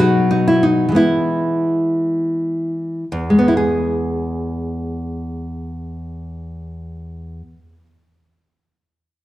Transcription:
Already playing: B2 F#3 D#4
0.00 F#4
0.31 D#4
0.48 E4
0.63 D#4
0.89 E3 G#3
0.95 B3 E4
3.12 E2
3.30 G#3
3.38 B3
3.48 E4
3.57 G#4

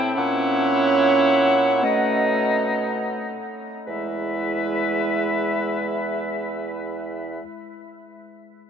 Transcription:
Already playing: A2 C4 E4 C5 G5
0.15 A#2 C#4 E4 C#5 F#5
1.83 B2 A3 D#4 D#5
3.86 E2 G#3 E4 B4 E5

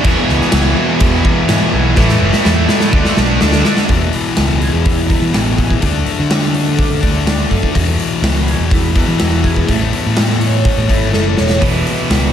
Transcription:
0.01 E2 B2 E3 E4 G#5, kick, crash
0.05 E3 G#4 B4
0.29 C#2, snare
0.41 snare
0.50 C#2 E2 B2 E3, snare, crash
0.75 E2 B2 E3
1.00 E2 B2 E3, kick, crash
1.25 kick
1.47 E2 G#2 B2 E3, snare, crash
1.71 B1 E2 B2 E3
1.95 A1 A2 E3 A3 C#5 A5, kick, snare
2.09 snare
2.21 F#1
2.33 snare
2.44 E2 A2 E3 A3, snare
2.68 A2 E3 A3, snare
2.80 snare
2.92 D2 D3 A3 D4 F#4, kick
2.96 D5
3.05 snare
3.17 B1, snare
3.41 D2 D3 A3 D4, snare
3.52 snare
3.64 D3 A3 D4, snare
3.77 snare
3.87 E2 B2 E3, kick, open hi-hat
4.13 E3, open hi-hat
4.37 C#2 B3, snare, open hi-hat
4.61 G#4, open hi-hat
4.74 E2
4.83 E4, kick, open hi-hat
5.07 B2 E3 B3, kick, open hi-hat
5.11 E2
5.22 E3
5.33 A1 E2 B2 E3 E4, snare, open hi-hat
5.57 G#4, kick, open hi-hat
5.70 kick
5.80 D2 D3 A3, kick, open hi-hat
5.84 D4
6.03 F#3, open hi-hat
6.20 D3
6.29 A3, snare, open hi-hat
6.42 snare
6.54 A4, open hi-hat
6.78 D4, kick, open hi-hat
6.90 D3
7.01 D2 D3 A3 D4, kick, open hi-hat
7.25 D3 A3 D4, snare, open hi-hat
7.50 F#2 A4, kick, open hi-hat
7.63 kick
7.73 E2 B2 E3, kick, open hi-hat
7.98 E3, open hi-hat
8.22 C#2 B3, snare, open hi-hat
8.35 snare
8.47 G#4, open hi-hat
8.59 E2
8.71 E4, kick, open hi-hat
8.94 E2 B2 E3 B3, kick, open hi-hat
9.08 E3
9.19 E2 B2 E3 E4, snare, open hi-hat
9.43 G#4, kick, open hi-hat
9.56 kick
9.67 A1 A2 E3 A3, kick, open hi-hat
9.92 B3, open hi-hat
10.06 A2
10.17 E4, snare, open hi-hat
10.29 snare
10.40 C#5, open hi-hat
10.64 A4, kick, open hi-hat
10.77 A2
10.88 G#1 A2 E3 A3 E4, kick, open hi-hat
11.10 F#1 A2 E3 A3 A4, snare
11.37 E1 C#5, snare
11.50 snare
11.59 E1 E2 B2 E3, kick, open hi-hat
11.85 E3, open hi-hat
12.09 C#2 B3, snare, open hi-hat

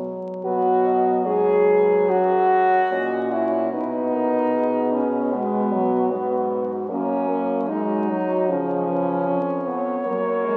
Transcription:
Already playing: F#3
0.44 B2 F#3 F#4 B4
0.87 D#5
1.26 G#2 G#4 C#5
1.69 B4
2.09 F#2 F#4 C#5
2.92 A#2 C#4 D#5
3.32 E4 C#5
3.72 B2 B3 D#4 B4
4.14 A#4
4.55 G#4
4.93 C#4
5.32 G#3 B3 F#4
5.72 F#3
6.11 G#2 B3
6.89 F#2 A#3 C#4 A#4
7.28 A#3
7.67 G#3 D#4 F#4
8.09 F#3
8.49 C#3 F3 C#4 G#4
8.89 B4
9.28 F2 C#5
9.67 B3
10.05 F#2 F#3 A#3
10.45 G#3

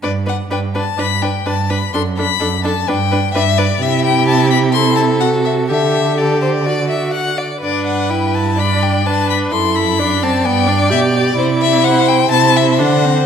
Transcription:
0.02 G2 D4 B4 D5
0.26 D4 B4 F#5
0.50 G2 D4 B4 G5
0.75 D4 B4 A5
0.98 G2 D4 B4 B5
1.22 D4 B4 G5
1.46 G2 D4 B4 A5
1.70 D4 B4 B5
1.93 F#2 D4 A4 C6
2.17 D4 A4 B5
2.40 F#2 D4 A4
2.64 D4 A4 A5
2.88 G2 D4 B4 G5
3.12 D4 B4
3.34 G2 D4 B4 E5
3.58 D4 B4 D5
3.81 C3 E4 G4 E5
4.05 G5
4.28 A5
4.50 B5
4.73 E4 A4 C6
4.97 A5
5.20 F#4 F#5
5.45 E5
5.68 D3 G4 A4 E5
6.16 G4 A4 D5
6.42 C5
6.66 F#4 D5
6.90 E5
7.14 F#5
7.38 D5
7.62 G2 D4 B4 D5
7.87 F#5
8.10 E4 G5
8.35 A5
8.58 D4 D5 B5
8.83 G5
9.06 D4 B4 A5
9.30 B5
9.52 F#2 E4 A4 C6
9.76 B5
9.99 D4 D5
10.23 C4 A5
10.45 G2 B3 G5
10.68 D4
10.90 B2 G4 E5
11.16 D5
11.37 C3 E4 C5
11.62 E5
11.84 C5 F#5
12.08 G5
12.30 C3 E4 C5 A5
12.56 E5
12.79 D3 D4 F#5
13.05 C4

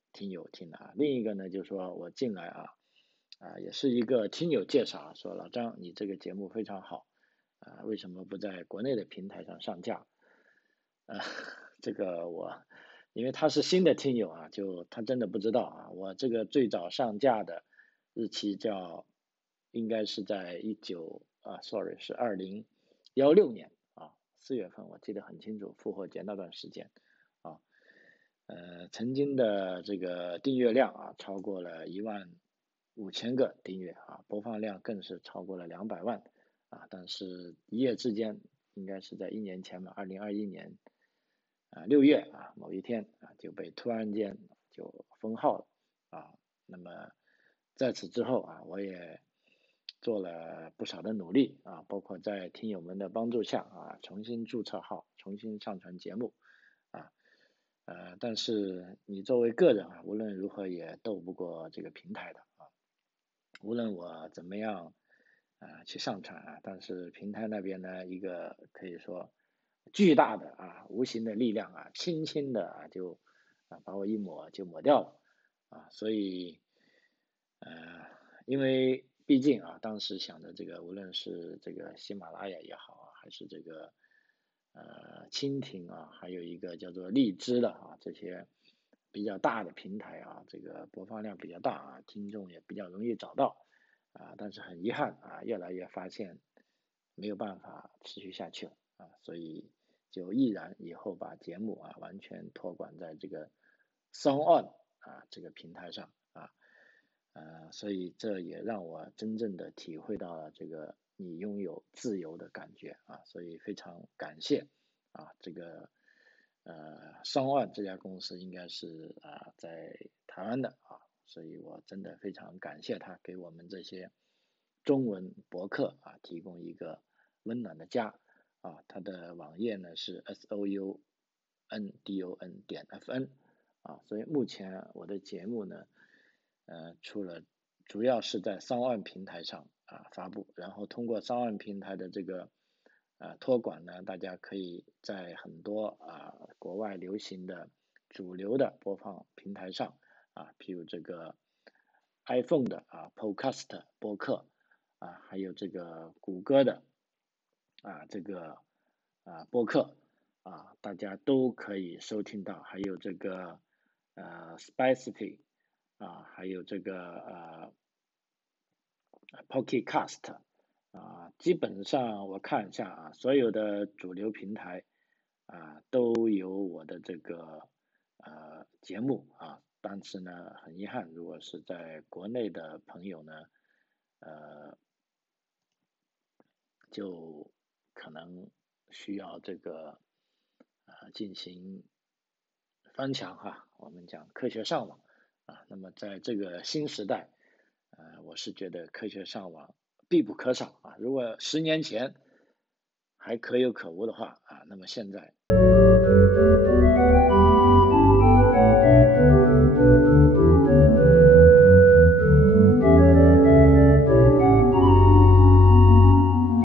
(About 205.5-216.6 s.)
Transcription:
Already playing: A1 A2 F#3 C#5
205.59 F#4
205.74 G4
206.05 F#1 F#2 G3 A4 B4
206.35 E1 E2 A3 G4 C#5
206.66 D1 D2 B3 F#4 D5
206.82 E5
206.97 D1 D2 B4 F#5
207.13 G5
207.29 E1 E2 G3 G4 B5
207.44 A3
207.60 F#1 F#2 B3
207.91 G1 G2 C#4 E4 A5
208.07 G4
208.21 B3 A4 G5
208.37 B4
208.53 A1 A2 A3 C#5 F#5
208.83 B1 B2 D4 E5
209.16 D2 D3 B3 B4
209.31 G4
209.46 C#2 C#3 A4
209.77 B1 B2 D4 B4
210.06 D2 D3 A4
210.36 E2 E3 E4 G4
210.52 C#4
210.66 D2 D3 B3 C#5
210.83 A3
210.98 C#2 C#3 E3 B4
211.14 D2 D3
211.28 E2 E3
211.59 F#2 F#3
211.89 E2 E3
212.20 D2 D3 F#3 A4
212.36 G3
212.50 G2 G3 A3
212.67 B3
212.82 E2 E3 C#4 G4 E5
212.98 C#5
213.15 A4 D5
213.45 C#2 C#3 E5
213.76 D5
214.08 B1 B2 E4 G4 C#5
214.25 D4
214.40 A1 A2 C#4 F#5
214.58 B3
214.73 F#1 F#2 C#4 F#4 A#5
214.82 B5
214.88 A#5
215.05 D4
215.37 C#4
215.69 B3
215.85 A#3
216.01 C#4
216.32 B3
216.48 A#3

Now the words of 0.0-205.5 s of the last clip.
听友听的啊，另一个呢，就是说我进来啊，啊，也是一个听友介绍，说老张你这个节目非常好，啊，为什么不在国内的平台上上架？啊，这个我，因为他是新的听友啊，就他真的不知道啊，我这个最早上架的日期叫，应该是在一九啊，sorry 是二零 幺六年啊四月份，我记得很清楚，复活节那段时间。呃，曾经的这个订阅量啊，超过了一万五千个订阅啊，播放量更是超过了两百万啊。但是，一夜之间，应该是在一年前吧，二零二一年啊六月啊某一天啊，就被突然间就封号了啊。那么，在此之后啊，我也做了不少的努力啊，包括在听友们的帮助下啊，重新注册号，重新上传节目。呃，但是你作为个人啊，无论如何也斗不过这个平台的啊。无论我怎么样啊去上传啊，但是平台那边呢，一个可以说巨大的啊无形的力量啊，轻轻的啊就啊把我一抹就抹掉了啊。所以呃，因为毕竟啊，当时想的这个，无论是这个喜马拉雅也好啊，还是这个。呃，蜻蜓啊，还有一个叫做荔枝的啊，这些比较大的平台啊，这个播放量比较大啊，听众也比较容易找到啊，但是很遗憾啊，越来越发现没有办法持续下去了啊，所以就毅然以后把节目啊完全托管在这个 Song On 啊这个平台上啊，呃，所以这也让我真正的体会到了这个你拥有自由的感觉啊，所以非常感谢啊这个 呃 Song On 这家公司应该是啊在台湾的啊，所以我真的非常感谢他给我们这些 中文博客啊提供一个温暖的家。啊，它的网页呢是 s o u n d o n 点 f n 啊，所以目前我的节目呢，呃，除了主要是在商万平台上啊发布，然后通过商万平台的这个啊托管呢，大家可以在很多啊国外流行的主流的播放平台上啊，譬如这个 iPhone 的啊 Podcast 播客 啊，还有这个谷歌的。啊，这个啊播客啊，大家都可以收听到，还有这个 呃 Spicy 啊，还有这个呃 Pocket Cast 啊，基本上我看一下啊，所有的主流平台啊都有我的这个呃节目啊，但是呢，很遗憾，如果是在国内的朋友呢，呃，就。可能需要这个啊进行翻墙哈，我们讲科学上网啊。那么在这个新时代，呃，我是觉得科学上网必不可少啊。如果十年前还可有可无的话啊，那么现在